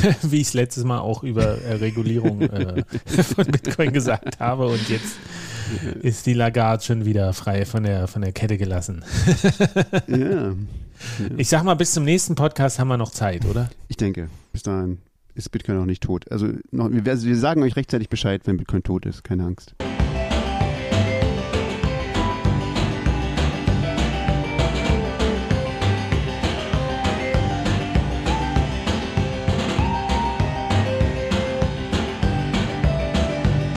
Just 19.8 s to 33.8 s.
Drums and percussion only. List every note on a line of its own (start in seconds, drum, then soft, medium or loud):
19.85 ride medium
20.00 kick loud
20.00 ride medium
20.15 ride medium
20.30 snare loud
20.30 ride medium
20.46 ride medium
20.61 kick loud
20.61 ride medium
20.76 ride medium
20.91 snare loud
20.91 ride medium
21.07 ride medium
21.22 kick loud
21.22 ride medium
21.37 ride medium
21.53 snare loud
21.53 ride medium
21.68 snare soft
21.68 ride medium
21.83 kick loud
21.83 ride medium
21.99 ride medium
22.14 snare loud
22.14 ride medium
22.30 ride medium
22.45 kick loud
22.45 ride medium
22.60 ride medium
22.75 snare loud
22.75 ride medium
22.91 ride medium
23.06 kick loud
23.06 ride medium
23.21 ride medium
23.37 snare loud
23.37 ride medium
23.52 ride medium
23.67 kick loud
23.67 ride medium
23.83 ride medium
23.97 snare loud
23.97 ride medium
24.13 ride medium
24.28 kick loud
24.28 ride medium
24.44 ride medium
24.59 kick medium
24.59 snare loud
24.59 ride medium
24.74 snare medium
24.84 snare medium
24.89 kick loud
24.89 ride medium
25.04 ride medium
25.19 snare loud
25.19 ride medium
25.35 ride medium
25.51 kick loud
25.51 ride medium
25.66 ride medium
25.81 snare loud
25.81 ride medium
25.97 ride medium
26.12 kick loud
26.12 ride medium
26.28 ride medium
26.43 snare loud
26.43 ride medium
26.58 snare soft
26.58 ride medium
26.73 kick loud
26.73 ride medium
26.89 ride medium
27.04 snare loud
27.04 ride medium
27.20 ride medium
27.34 kick loud
27.34 ride medium
27.50 ride medium
27.65 snare loud
27.65 ride medium
27.80 ride medium
27.95 kick loud
27.95 ride medium
28.11 ride medium
28.26 snare loud
28.26 ride medium
28.41 ride medium
28.56 kick loud
28.56 ride medium
28.71 ride medium
28.87 snare loud
28.87 ride medium
29.02 ride medium
29.17 kick loud
29.17 ride medium
29.32 ride medium
29.48 kick medium
29.48 snare medium
29.58 snare medium
29.68 snare loud
29.78 kick loud
29.78 ride medium
29.94 ride medium
30.09 snare loud
30.09 ride medium
30.24 ride medium
30.40 kick loud
30.40 ride medium
30.55 ride medium
30.70 snare loud
30.70 ride medium
30.85 ride medium
31.00 kick loud
31.00 ride medium
31.16 ride medium
31.31 snare loud
31.31 ride medium
31.46 ride medium
31.62 kick loud
31.62 ride medium
31.77 ride medium
31.92 snare loud
31.92 ride medium
32.07 ride medium
32.23 kick loud
32.23 ride medium
32.38 ride medium
32.53 snare loud
32.53 ride medium
32.69 snare soft
32.69 ride medium
32.84 kick loud
32.84 ride medium
32.99 ride medium
33.14 snare loud
33.14 ride medium
33.30 ride medium
33.45 kick loud
33.45 ride medium
33.60 ride medium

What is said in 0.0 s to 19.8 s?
wie ich es letztes Mal auch über äh, Regulierung äh, von Bitcoin gesagt habe und jetzt ist die Lagarde schon wieder frei von der von der Kette gelassen. ja, Ich sag mal, bis zum nächsten Podcast haben wir noch Zeit, oder? ich denke, bis dahin ist Bitcoin noch nicht tot. Also noch, wir, wir sagen euch rechtzeitig Bescheid, wenn Bitcoin tot ist, keine Angst.